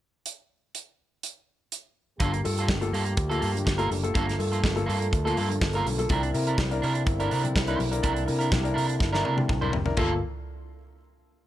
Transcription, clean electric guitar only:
2.20 2.40 A#3 medium
2.20 2.34 F4 loud
2.20 2.32 A4 loud
2.33 muted clean electric guitar stroke soft
2.45 muted clean electric guitar stroke soft
2.59 2.67 A#3 medium
2.59 2.68 F4 medium
2.59 2.69 A4 medium
2.82 muted clean electric guitar stroke soft
2.93 3.13 A#3 medium
2.93 3.06 F4 medium
2.93 3.05 A4 medium
3.06 muted clean electric guitar stroke soft
3.17 muted clean electric guitar stroke soft
3.29 3.38 A#3 medium
3.29 3.40 F4 medium
3.29 3.40 A4 medium
3.40 3.57 A#3 medium
3.40 3.54 F4 medium
3.40 3.52 A4 medium
3.53 muted clean electric guitar stroke medium
3.65 muted clean electric guitar stroke soft
3.78 3.89 A#3 medium
3.78 3.90 F4 medium
3.78 3.91 A#4 medium
3.90 muted clean electric guitar stroke soft
4.04 muted clean electric guitar stroke soft
4.14 4.34 A#3 medium
4.14 4.28 F4 loud
4.14 4.26 A4 loud
4.27 muted clean electric guitar stroke soft
4.39 muted clean electric guitar stroke soft
4.52 4.62 A#3 soft
4.52 4.62 F4 medium
4.52 4.63 A4 medium
4.76 muted clean electric guitar stroke soft
4.86 5.07 A#3 medium
4.86 5.00 F4 medium
4.86 4.99 A4 medium
5.00 muted clean electric guitar stroke soft
5.11 muted clean electric guitar stroke soft
5.25 5.35 A#3 medium
5.25 5.37 F4 medium
5.25 5.37 A4 medium
5.37 5.53 A#3 medium
5.37 5.50 F4 medium
5.37 5.49 A4 medium
5.50 muted clean electric guitar stroke soft
5.62 muted clean electric guitar stroke soft
5.75 5.86 A#3 medium
5.75 5.87 F4 medium
5.75 5.88 A#4 loud
5.87 muted clean electric guitar stroke medium
6.00 muted clean electric guitar stroke medium
6.11 6.30 D4 medium
6.11 6.23 E4 loud
6.11 6.22 A#4 loud
6.23 muted clean electric guitar stroke soft
6.34 muted clean electric guitar stroke soft
6.47 6.57 D4 soft
6.47 6.58 E4 medium
6.47 6.59 A#4 medium
6.71 muted clean electric guitar stroke medium
6.82 7.02 D4 medium
6.82 6.96 E4 medium
6.82 6.94 A#4 loud
6.95 muted clean electric guitar stroke soft
7.06 muted clean electric guitar stroke soft
7.20 7.30 D4 medium
7.20 7.30 E4 medium
7.20 7.32 A#4 medium
7.31 7.47 D4 medium
7.31 7.44 E4 medium
7.31 7.43 A#4 medium
7.44 muted clean electric guitar stroke medium
7.56 muted clean electric guitar stroke soft
7.68 7.79 D4 medium
7.68 7.79 E4 medium
7.68 7.80 C5 medium
7.80 muted clean electric guitar stroke soft
7.92 muted clean electric guitar stroke soft
8.03 8.23 D4 medium
8.03 8.15 E4 medium
8.03 8.13 A#4 medium
8.14 muted clean electric guitar stroke soft
8.26 muted clean electric guitar stroke soft
8.39 8.50 D4 soft
8.39 8.51 E4 medium
8.39 8.51 A#4 medium
8.63 muted clean electric guitar stroke soft
8.74 8.95 D4 medium
8.74 8.88 E4 medium
8.74 8.87 A#4 medium
8.88 muted clean electric guitar stroke soft
9.00 muted clean electric guitar stroke soft
9.13 9.22 D4 medium
9.13 9.24 E4 medium
9.13 9.24 A#4 medium
9.24 9.40 D4 medium
9.24 9.38 E4 medium
9.24 9.36 A#4 medium
9.38 muted clean electric guitar stroke soft
9.48 muted clean electric guitar stroke soft
9.61 9.72 D4 medium
9.61 9.73 E4 medium
9.61 9.74 C5 medium
9.73 muted clean electric guitar stroke soft
9.86 muted clean electric guitar stroke soft
9.97 10.13 A#3 medium
9.97 10.13 F4 loud
9.97 10.13 A4 loud

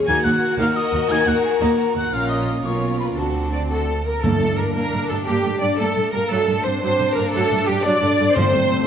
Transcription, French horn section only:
0.08 0.59 F#4 medium
0.59 1.97 A#4 medium
2.14 2.65 C#4 medium
2.65 3.17 F4 medium
3.17 3.52 F#4 soft
3.53 3.70 D4 soft
3.70 4.05 A3 soft
4.04 4.13 A#3 soft
4.23 4.57 A3 medium
4.58 4.75 A#3 medium
4.76 5.10 A#3 medium
5.09 5.26 A3 medium
5.26 5.60 G3 medium
5.61 5.79 D4 medium
5.79 6.14 A3 medium
6.14 6.31 A#3 medium
6.32 6.66 A3 medium
6.66 6.80 C4 medium
6.81 7.15 C4 medium
7.16 7.34 A#3 medium
7.33 7.68 A3 medium
7.67 7.75 G3 medium
7.84 8.35 D4 medium
8.35 8.87 C4 loud

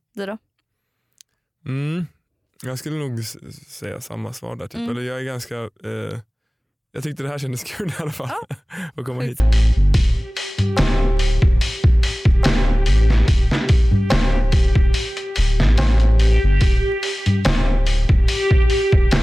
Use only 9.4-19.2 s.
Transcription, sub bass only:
9.40 9.71 A1 medium
9.75 9.92 G1 medium
9.94 10.14 D1 medium
10.77 11.37 D1 medium
11.42 11.59 D1 loud
12.26 12.87 D1 medium
12.86 13.23 A1 medium
13.28 13.48 D1 medium
14.11 14.71 D1 medium
14.76 14.92 D1 medium
15.36 15.61 D1 medium
15.59 16.38 A1 medium
16.42 16.59 G1 medium
16.61 16.81 D1 medium
17.45 18.04 D1 medium
18.09 18.26 D1 loud
18.93 19.22 D1 medium

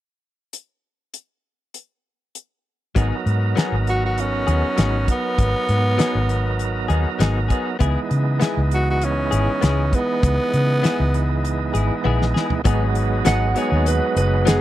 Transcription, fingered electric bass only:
2.96 3.10 G#1 medium
3.26 3.54 G#2 medium
3.72 4.44 G#1 medium
4.48 4.62 D#2 medium
4.64 muted fingered electric bass stroke soft
4.78 5.05 G#1 medium
5.39 5.53 G#1 medium
5.69 5.96 G#2 medium
6.15 6.86 G#1 medium
6.90 7.04 D#2 medium
7.05 muted fingered electric bass stroke soft
7.20 7.48 G#1 medium
7.81 7.95 C#2 medium
8.11 8.39 C#3 medium
8.57 9.29 C#2 medium
9.32 9.47 G#1 medium
9.63 9.90 C#2 medium
10.23 10.38 C#2 medium
10.54 10.81 C#3 medium
11.00 11.71 C#2 medium
11.74 11.89 G#1 medium
11.91 muted fingered electric bass stroke soft
12.05 12.33 A#1 medium
12.65 13.22 G#1 medium
13.26 13.54 G#1 medium
13.72 13.99 D#2 medium
14.16 14.58 F#1 medium

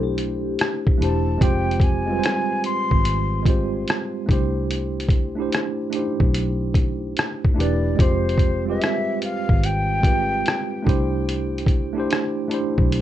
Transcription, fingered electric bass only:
0.00 0.55 B1 medium
1.01 1.38 E1 medium
1.41 2.20 F1 medium
2.92 3.84 G#1 medium
4.29 5.48 C2 loud
6.20 7.13 B1 medium
7.58 7.95 E1 medium
7.99 8.77 F1 medium
9.49 10.42 G#1 medium
10.87 12.06 C2 medium
12.78 13.01 B1 medium

